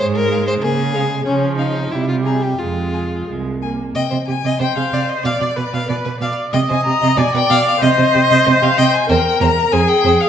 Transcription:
0.00 cello G#2, viola G#3
0.16 violin A#4
0.31 violin F5
0.47 violin C5
0.62 cello C#3, viola A#3, violin G#4
0.94 viola G#3, violin F5
1.26 cello C#3, viola F3, violin C#4
1.58 violin D#4 F5
1.91 cello C3, viola G3, violin E4
2.09 violin F4
2.24 violin G#4 A#5
2.42 violin G4
2.59 cello F2, viola G#3, violin F4
2.93 violin G#5
3.28 cello C2, viola G#3
3.62 viola A#3, violin G#5
3.95 cello C3, violin D#5 G5
4.11 cello C3, violin C5
4.27 cello C3, violin G4 G#5
4.44 cello C3, violin D#5
4.59 cello C3, viola C5, violin C5 G5
4.76 cello C3, violin G#4 F5
4.92 cello C3, violin D5
5.09 violin D#5
5.24 cello B2, violin D5 F5, viola D5
5.41 cello B2, violin D5
5.56 cello B2, viola B4, violin B4
5.73 cello B2, violin F5
5.88 cello B2, viola B4, violin D5
6.05 cello B2, violin B4
6.21 cello B2, viola D5, violin F5
6.53 cello C3, violin D#5 G5, viola D#5
6.70 cello C3, violin C5 G#5
6.85 cello C3, violin G4 A#5
7.01 cello C3, violin D#5
7.16 cello B2, viola D5, violin D5 G#5
7.34 cello B2, violin B4 G5
7.49 cello B2, violin F5
7.66 violin F5
7.80 cello C3, viola C5, violin D#5
7.98 cello C3, violin C5
8.14 cello C3, violin G4
8.29 cello C3, violin D#5
8.47 cello C3, violin C5
8.62 cello C3, violin G4 F5
8.77 cello C3, violin D#5 G5
8.94 violin G#5
9.09 cello E2, viola A#4, violin C5 G5
9.41 cello E2, violin C5 A#5
9.72 cello F2, viola G#4, violin C5 G#5
9.88 violin G5
10.04 cello F2, violin C5
10.21 violin F5

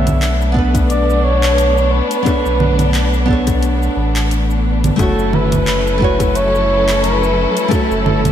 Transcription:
Already playing: sub bass B1, string section A3 B3 D4, nylon-string guitar B3 D4 A4 C#5, flugelhorn E5
0.06 kick, closed hi-hat, low conga, shaker
0.22 clap, closed hi-hat, shaker
0.41 shaker
0.52 nylon-string guitar B3 D4, kick
0.57 nylon-string guitar A4 B4
0.74 kick, closed hi-hat, high bongo, shaker
0.90 flugelhorn D5, closed hi-hat, shaker
1.10 shaker
1.24 flugelhorn C#5
1.43 clap, closed hi-hat, shaker
1.58 closed hi-hat, shaker
1.78 shaker
1.92 flugelhorn B4
2.11 closed hi-hat, shaker
2.23 nylon-string guitar B3 D4, kick, closed hi-hat
2.27 nylon-string guitar A4 C#5, high bongo, shaker
2.45 sub bass B1, shaker
2.60 low conga
2.79 closed hi-hat, low conga, shaker
2.94 clap, closed hi-hat, shaker
3.14 shaker
3.26 nylon-string guitar B3 D4, kick
3.30 nylon-string guitar A4 C#5
3.47 kick, closed hi-hat, high bongo, shaker
3.63 closed hi-hat, shaker
3.82 shaker
3.96 sub bass A1
4.16 clap, closed hi-hat, shaker
4.31 closed hi-hat, shaker
4.50 shaker
4.84 closed hi-hat, low conga, shaker
4.96 sub bass F#1, string section F#3 C#4 E4 A4, nylon-string guitar A3 E4 F#4, kick, closed hi-hat, high bongo, shaker
5.00 flugelhorn A4, nylon-string guitar C#5
5.19 shaker
5.33 flugelhorn B4, low conga
5.51 kick, closed hi-hat, low conga, shaker
5.67 clap, closed hi-hat, shaker
5.87 shaker
5.98 nylon-string guitar A3 E4, kick
6.02 nylon-string guitar F#4 C#5
6.20 kick, closed hi-hat, high bongo, shaker
6.35 flugelhorn C#5, closed hi-hat, shaker
6.55 shaker
6.89 clap, closed hi-hat, shaker
7.04 flugelhorn B4, closed hi-hat, shaker
7.23 shaker
7.57 closed hi-hat, shaker
7.68 nylon-string guitar A3 E4, kick, closed hi-hat, high bongo, shaker
7.72 nylon-string guitar F#4 C#5, flugelhorn A4
7.91 sub bass F#1, shaker
8.06 low conga
8.24 kick, closed hi-hat, low conga, shaker

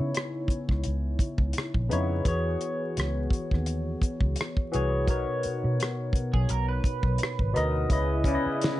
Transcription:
Already playing: tine electric piano C#3 B3 D#4 E4 C#5
0.00 fingered electric bass C#3
0.14 cross-stick, closed hi-hat
0.48 muted fingered electric bass stroke, kick, closed hi-hat
0.69 fingered electric bass C#2, kick, cross-stick
0.84 fingered electric bass C#2, closed hi-hat
1.19 kick, closed hi-hat
1.38 fingered electric bass C#2, kick
1.53 closed hi-hat
1.58 cross-stick
1.74 fingered electric bass A#1, kick
1.89 fingered electric bass F2, tine electric piano C#3 B3 D#4 E4, closed hi-hat
1.93 tine electric piano C#5
2.24 fingered electric bass E2, tine electric piano E3 B3 F#4 G#4, kick, closed hi-hat
2.28 tine electric piano C#5
2.61 closed hi-hat
2.97 fingered electric bass C#2, cross-stick, closed hi-hat
3.30 kick, closed hi-hat
3.51 fingered electric bass D#2, kick, cross-stick
3.66 closed hi-hat
4.01 muted fingered electric bass stroke, kick, closed hi-hat
4.21 fingered electric bass C#2, kick
4.36 closed hi-hat
4.41 cross-stick
4.57 kick
4.71 fingered electric bass C2, tine electric piano E3 B3 F#4 G#4, closed hi-hat
4.76 tine electric piano C#5
5.06 fingered electric bass B1, tine electric piano B2 B3 D#4 A#4, kick, closed hi-hat
5.10 tine electric piano C#5
5.43 muted fingered electric bass stroke, closed hi-hat
5.64 fingered electric bass B2
5.80 cross-stick, closed hi-hat
6.13 muted fingered electric bass stroke, kick, closed hi-hat
6.33 fingered electric bass B1, clean electric guitar G#4, kick
6.49 fingered electric bass B1, clean electric guitar A#4, closed hi-hat
6.69 clean electric guitar B4
6.84 kick, closed hi-hat
7.03 fingered electric bass B1, kick
7.18 closed hi-hat
7.23 cross-stick
7.39 fingered electric bass G#1, kick
7.53 fingered electric bass D2, tine electric piano B2 B3 D#4 A#4, closed hi-hat
7.57 tine electric piano D#5, cross-stick
7.89 fingered electric bass C#2, tine electric piano C#3 C#4 E4 B4, horn section C#3 B3 E4, kick, closed hi-hat
7.93 tine electric piano D#5
8.24 tine electric piano C#3 C#4 E4 B4, kick, closed hi-hat
8.28 tine electric piano D5
8.35 tine electric piano D#5
8.46 muted fingered electric bass stroke
8.62 snare, closed hi-hat

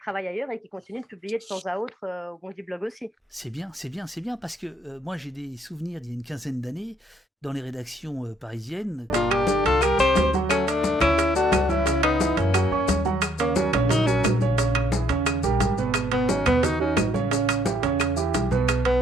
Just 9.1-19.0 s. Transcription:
Already playing: upright bass G1
9.12 grand piano A#2 A#3 A#4, tenor saxophone D4 F4, high bongo, high timbale, maracas
9.31 tenor saxophone D4 G4, high conga, high timbale, claves
9.47 grand piano D3 D4 D5, high bongo, high conga, maracas
9.64 upright bass C2, tenor saxophone F4 A4, high conga, high timbale, maracas
9.81 grand piano G3 G4 G5, tenor saxophone G4 A#4, high bongo, high conga, high timbale, claves, maracas
9.98 upright bass C2, grand piano C4 C5 C6, tenor saxophone G4 C5, high conga, maracas
10.15 upright bass D2, high bongo, low bongo, high conga, high timbale, low timbale, maracas
10.33 grand piano F#3 F#4 F#5, high bongo, high conga, maracas
10.49 tenor saxophone A3 C#4, high bongo, high conga, high timbale, claves, maracas
10.67 grand piano A3 A4 A5, tenor saxophone A3 D4, high conga, high timbale, maracas
10.83 high bongo, high conga, maracas
11.00 upright bass D2, grand piano C#4 C#5 C#6, tenor saxophone C#4 E4, high conga, low conga, high timbale, claves, maracas
11.18 high bongo, high conga, high timbale, maracas
11.34 grand piano A3 A4 A5, tenor saxophone D4 F#4, high conga, maracas
11.52 upright bass C#2, high bongo, low bongo, high conga, high timbale, low timbale, claves, maracas
11.69 grand piano E3 E4 E5, tenor saxophone C#4 E4, high conga, maracas
11.86 grand piano C#3 C#4 C#5, high bongo, high conga, high timbale, maracas
12.03 tenor saxophone B3 D#4, high bongo, high conga, high timbale, claves
12.20 grand piano E3 E4 E5, high bongo, high conga, maracas
12.37 upright bass F#2, tenor saxophone A#3 C#4, high bongo, high conga, high timbale, maracas
12.54 grand piano F#3 F#4 F#5, high bongo, high conga, high timbale, claves, maracas
12.70 upright bass E2, grand piano C#4 C#5 C#6, high conga
12.88 upright bass D#2, high bongo, low bongo, high conga, high timbale, maracas
13.05 grand piano F#3 F#4 F#5, high bongo, high conga, maracas
13.22 high bongo, high conga, high timbale, claves, maracas
13.38 grand piano C#3 C#4 C#5, tenor saxophone A#3, high conga, high timbale, maracas
13.56 grand piano F#3 F#4 A#4, tenor saxophone C#4, high bongo, high conga, maracas
13.73 upright bass A#1, grand piano C#3 C#4 C#5, tenor saxophone A#3, high conga, low conga, high timbale, claves, maracas
13.89 grand piano F#3 F#4 A#4, tenor saxophone D#4, high bongo, high conga, low conga, high timbale, maracas
14.07 grand piano F#3 F#4 A#4, tenor saxophone C#4, high conga, maracas
14.24 upright bass A#1, high bongo, low bongo, high conga, high timbale, low timbale, claves, maracas
14.41 grand piano C#3 C#4 C#5, high conga, maracas
14.58 grand piano C#3 C#4 C#5, high bongo, high timbale, maracas
14.75 high bongo, high conga, high timbale, claves
14.92 grand piano E3 E4 G#4, high bongo, high conga, maracas
15.08 upright bass D#2, grand piano C#3 C#4 C#5, high bongo, high conga, high timbale, maracas
15.26 high bongo, high conga, high timbale, claves, maracas
15.43 upright bass A#1, grand piano G3 G4 A#4, high conga, maracas
15.60 upright bass G#1, high bongo, low bongo, high conga, high timbale, maracas
15.78 grand piano B2 B3 B4, high bongo, maracas
15.94 high bongo, high conga, high timbale, claves, maracas
16.11 grand piano B2 B3 B4, tenor saxophone B3, high conga, high timbale
16.28 grand piano D#3 D#4 F#4, tenor saxophone C#4, high bongo, high conga, maracas
16.46 upright bass D#2, grand piano B2 B3 B4, tenor saxophone B3, high conga, low conga, high timbale, claves, maracas
16.63 grand piano D#3 D#4 F#4, tenor saxophone D#4, high bongo, high conga, low conga, high timbale, maracas
16.80 grand piano D#3 D#4 F#4, tenor saxophone C#4, high conga
16.97 upright bass A1, high bongo, low bongo, high conga, high timbale, low timbale, claves, maracas
17.14 grand piano C#3 C#4 C#5, high conga, maracas
17.31 grand piano C#3 C#4 C#5, high bongo, high conga, high timbale, maracas
17.49 high bongo, high conga, high timbale, claves, maracas
17.65 grand piano E3 E4 G4, high bongo, high conga, maracas
17.82 upright bass E2, grand piano C#3 C#4 C#5, high bongo, high conga, high timbale, maracas
18.00 high bongo, high conga, high timbale, claves, maracas
18.16 grand piano E3 E4 G4, high conga, maracas
18.34 upright bass B1, high bongo, low bongo, high conga, high timbale, maracas
18.51 grand piano B2 B3 B4, high bongo, high conga, maracas
18.68 high bongo, high timbale, claves, maracas
18.85 grand piano B2 B3 B4, tenor saxophone B3, high conga, high timbale

